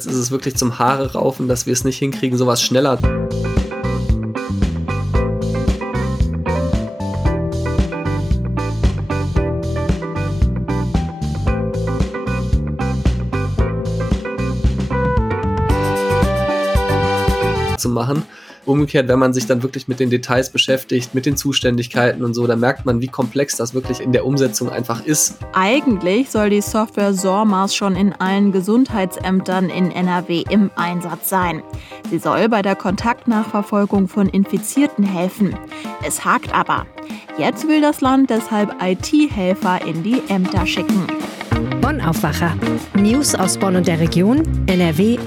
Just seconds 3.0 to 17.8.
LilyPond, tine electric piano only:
\new Staff \with { instrumentName = "Tine electric piano" } { \time 4/4 \key a \dorian \tempo 4 = 114 << { r1 | r2 \tuplet 3/2 { r8. c''16 d''8 } e''8 a''8 | r1 | r2. g''4 |
r1 | r1 | r1 | } \\ { <a g' b' c''>1 | <a g' b' c''>1 | <e e' fis' g' d''>1 | <e e' g' d''>1 |
<a g' b' c''>1 | <a g' b' c''>1 | <g d' g' b'>1 | } >> }